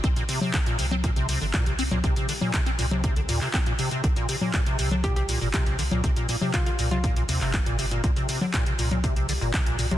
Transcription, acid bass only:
0.04 0.08 C4 loud
0.16 0.23 A#2 loud
0.29 0.39 C3 loud
0.41 0.52 C3 medium
0.54 0.58 D3 medium
0.66 0.77 A#2 loud
0.79 0.86 C3 medium
0.91 0.95 C4 loud
1.04 1.11 A#2 loud
1.16 1.27 C3 loud
1.29 1.39 C3 medium
1.41 1.45 D3 medium
1.54 1.64 A#2 loud
1.66 1.73 C3 medium
1.79 1.83 C4 loud
1.91 1.98 A#2 loud
2.04 2.14 C3 loud
2.16 2.27 C3 medium
2.29 2.33 D3 medium
2.41 2.52 A#2 loud
2.54 2.61 C3 medium
2.66 2.70 C4 loud
2.79 2.86 A#2 loud
2.91 3.02 C3 loud
3.04 3.14 C3 medium
3.16 3.21 D3 medium
3.29 3.39 A#2 loud
3.41 3.48 C3 medium
3.54 3.58 C4 loud
3.66 3.73 A#2 loud
3.79 3.89 C3 loud
3.91 4.02 C3 medium
4.04 4.08 D3 medium
4.16 4.27 A#2 loud
4.29 4.36 C3 medium
4.41 4.52 A#2 medium
4.54 4.61 A#2 loud
4.66 4.77 C3 loud
4.79 4.89 C3 medium
4.91 4.96 D3 medium
5.04 5.14 A#2 loud
5.16 5.23 C3 medium
5.29 5.39 A#2 medium
5.41 5.48 A#2 loud
5.54 5.64 C3 loud
5.66 5.77 C3 medium
5.79 5.83 D3 medium
5.91 6.02 A#2 loud
6.04 6.11 C3 medium
6.16 6.27 A#2 medium
6.29 6.36 A#2 loud
6.41 6.52 C3 loud
6.66 6.71 D3 medium
6.79 6.89 A#2 loud
6.91 6.98 C3 medium
7.04 7.14 A#2 medium
7.16 7.23 A#2 loud
7.29 7.39 C3 loud
7.41 7.52 C3 medium
7.66 7.77 A#2 loud
7.79 7.86 C3 medium
7.91 8.02 A#2 medium
8.04 8.11 A#2 loud
8.16 8.27 C3 loud
8.29 8.39 C3 medium
8.41 8.45 D3 medium
8.54 8.64 A#2 loud
8.66 8.73 C3 medium
8.79 8.89 A#2 medium
8.91 8.98 A#2 loud
9.04 9.14 C3 loud
9.16 9.27 C3 medium
9.29 9.33 D3 medium
9.41 9.52 A#2 loud
9.66 9.77 A#2 medium
9.79 9.86 A#2 loud
9.91 9.97 C3 loud

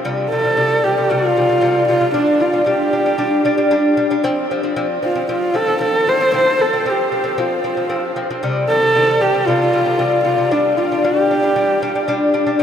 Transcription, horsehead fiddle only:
0.31 0.86 A4 medium
0.84 1.12 G4 medium
1.11 1.88 F4 loud
1.89 2.13 F4 medium
2.16 2.43 D4 medium
2.41 2.67 F4 medium
2.69 3.69 G4 medium
5.04 5.28 F4 medium
5.32 5.58 F4 medium
5.56 5.82 A4 loud
5.83 6.11 A4 medium
6.09 6.34 C5 loud
6.35 6.63 C5 loud
6.61 6.90 A4 medium
6.89 7.41 G4 medium
7.39 8.17 F4 medium
8.69 9.22 A4 loud
9.21 9.48 G4 medium
9.46 10.24 F4 loud
10.25 10.54 F4 medium
10.52 10.79 D4 medium
10.77 11.06 F4 medium
11.04 12.08 G4 medium

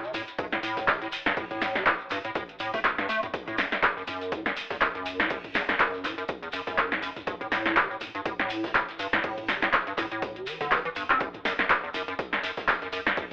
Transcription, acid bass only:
0.03 0.12 C3 loud
0.14 0.22 A2 medium
0.38 0.46 G2 loud
0.52 0.58 A2 loud
0.63 0.89 A2 loud
0.88 0.99 C3 loud
1.02 1.08 A2 medium
1.26 1.32 G2 loud
1.37 1.45 A2 loud
1.51 1.77 A2 loud
1.75 1.84 C3 loud
1.86 1.94 A2 medium
2.11 2.18 G2 loud
2.25 2.31 A2 loud
2.35 2.43 A2 loud
2.60 2.71 A2 loud
2.74 2.80 A3 loud
2.98 3.07 G2 loud
3.09 3.21 A3 loud
3.23 3.26 A2 medium
3.48 3.56 A2 loud
3.58 3.66 F#2 medium
3.83 3.90 E2 loud
3.97 4.03 F#2 loud
4.07 4.34 F#2 loud
4.32 4.44 A2 loud
4.46 4.52 F#2 medium
4.70 4.76 E2 loud
4.81 4.89 F#2 loud
4.95 5.21 F#2 loud
5.20 5.28 A2 loud
5.30 5.38 F#2 medium
5.55 5.63 E2 loud
5.69 5.75 F#2 loud
5.79 6.05 F#2 loud
6.04 6.16 A2 loud
6.18 6.24 F#2 medium
6.42 6.48 E2 loud
6.53 6.61 F#2 loud
6.67 6.93 F#2 loud
6.92 7.01 A2 loud
7.02 7.10 F#2 medium
7.27 7.35 G2 loud
7.41 7.47 A2 loud
7.52 7.78 A2 loud
7.76 7.88 C3 loud
7.90 7.96 A2 medium
8.15 8.21 G2 loud
8.26 8.33 A2 loud
8.39 8.65 A2 loud
8.64 8.73 C3 loud
8.75 8.82 A2 medium
8.99 9.07 G2 loud
9.13 9.19 A2 loud
9.24 9.50 A2 loud
9.48 9.60 C3 loud
9.62 9.68 A2 medium
9.87 9.93 G2 loud
9.98 10.05 A2 loud
10.12 10.38 A2 loud
10.36 10.48 C3 loud
10.47 10.58 E3 medium
10.61 10.73 D3 loud
10.71 10.79 E3 medium
10.85 10.89 E3 loud
10.96 11.04 G2 medium
11.10 11.19 C4 medium
11.21 11.28 F#2 loud
11.45 11.53 F#2 medium
11.59 11.65 F#2 medium
11.84 11.90 E2 loud
11.94 12.02 F#2 loud
12.08 12.14 F#2 loud
12.33 12.39 F#2 medium
12.43 12.51 F#2 medium
12.68 12.76 E2 loud
12.82 12.88 F#2 loud
12.92 13.00 F#2 loud
13.17 13.25 F#2 medium

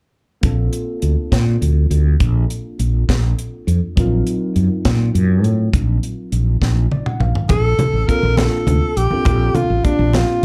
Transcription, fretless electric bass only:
0.43 0.67 A#1 medium
1.02 1.14 D2 medium
1.32 1.56 A#2 medium
1.61 1.85 D2 medium
1.90 2.15 D2 medium
2.20 2.44 A#1 medium
2.79 3.03 A#1 medium
3.09 3.33 A#1 medium
3.67 3.79 F2 medium
3.97 4.21 A#1 medium
4.56 4.68 F#2 medium
4.85 5.09 A#2 medium
5.14 5.43 F#2 medium
5.43 5.68 A2 medium
5.73 5.98 A#1 medium
6.32 6.56 A#1 medium
6.62 6.86 A#1 medium
7.20 7.32 A#1 medium
7.50 7.74 A#1 medium
7.79 muted fretless electric bass stroke soft
7.93 8.06 A1 medium
8.23 8.47 A#1 medium
8.68 8.80 D2 medium
8.96 9.09 A#1 medium
9.12 muted fretless electric bass stroke soft
9.26 9.50 A#1 medium
9.70 9.82 A1 medium
9.99 10.23 A#1 medium

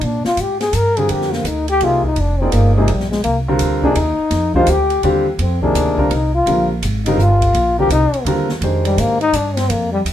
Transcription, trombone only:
0.03 0.25 D4 medium
0.26 0.42 F4 medium
0.41 0.60 G4 medium
0.61 0.77 G#4 medium
0.76 1.00 A#4 loud
0.98 1.12 G#4 medium
1.11 1.33 G4 medium
1.32 1.48 A#3 medium
1.47 1.69 D#4 medium
1.70 1.86 G4 loud
1.84 2.05 F4 medium
2.06 2.21 D#4 medium
2.20 2.42 D4 medium
2.40 2.56 C4 medium
2.54 2.74 A#3 medium
2.75 2.92 G#3 medium
2.91 3.09 G3 medium
3.10 3.23 G#3 medium
3.24 3.38 A#3 medium
3.83 3.98 D4 medium
3.97 4.54 D#4 medium
4.55 4.72 F4 medium
4.70 5.05 G4 medium
5.41 5.62 C4 medium
5.62 6.15 D4 medium
6.13 6.34 D#4 medium
6.34 6.68 F4 loud
7.06 7.22 D#4 medium
7.20 7.79 F4 medium
7.80 7.91 G4 loud
7.92 8.25 D#4 medium
8.86 9.01 G3 loud
9.00 9.20 A#3 medium
9.21 9.37 D#4 loud
9.35 9.58 D4 medium
9.56 9.72 C4 medium
9.70 9.91 A#3 medium
9.92 10.00 G3 medium

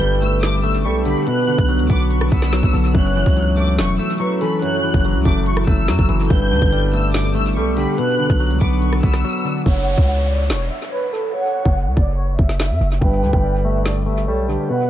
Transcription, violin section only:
0.00 0.18 G6 loud
0.23 0.40 E6 medium
0.43 0.61 D6 medium
0.64 0.82 E6 loud
0.85 1.03 C#6 medium
1.06 1.24 B5 medium
1.27 1.86 F#6 loud
1.90 2.07 D6 medium
2.10 2.28 C#6 medium
2.32 2.91 E6 loud
2.95 3.54 F#6 loud
3.58 3.76 D6 medium
3.79 3.97 C#6 medium
3.99 4.17 E6 medium
4.20 4.38 C#6 medium
4.42 4.59 B5 medium
4.63 5.22 F#6 loud
5.26 5.43 D6 medium
5.46 5.64 C#6 medium
5.68 6.27 E6 medium
6.30 6.89 G6 medium
6.94 7.11 E6 medium
7.14 7.32 D6 medium
7.36 7.53 E6 loud
7.56 7.74 C#6 medium
7.78 7.95 B5 medium
7.99 8.58 F#6 loud
8.61 8.79 D6 medium
8.82 9.00 C#6 medium
9.03 9.62 E6 loud
9.66 10.25 F#5 loud
10.29 10.47 D5 medium
10.50 10.68 C#5 medium
10.70 10.88 E5 medium
10.91 11.09 C#5 medium
11.13 11.31 B4 medium
11.34 11.93 F#5 loud
11.97 12.15 D5 medium
12.18 12.36 C#5 medium
12.39 12.98 E5 medium
13.01 13.61 G5 medium
13.65 13.83 E5 medium
13.86 14.03 D5 medium
14.07 14.24 E5 medium
14.28 14.45 C#5 medium
14.49 14.67 B4 medium
14.70 14.90 F#5 loud

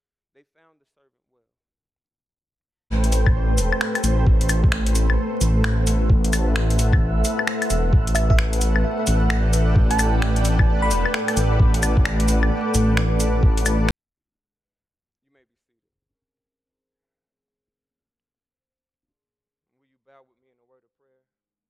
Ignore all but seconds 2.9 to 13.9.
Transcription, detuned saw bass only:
2.90 3.34 A1 loud
3.35 3.59 A1 medium
3.58 3.71 E1 medium
4.03 4.25 A1 medium
4.26 5.17 A1 loud
5.41 6.09 A1 medium
6.09 7.00 A1 loud
7.01 7.23 A1 medium
7.70 7.92 E1 medium
7.93 8.83 A1 loud
9.07 9.75 A1 medium
9.76 10.66 A1 loud
10.68 10.92 A1 medium
10.90 11.04 E1 medium
11.36 11.58 A1 medium
11.60 12.50 A1 loud
12.74 13.42 A1 medium
13.43 13.91 A1 loud

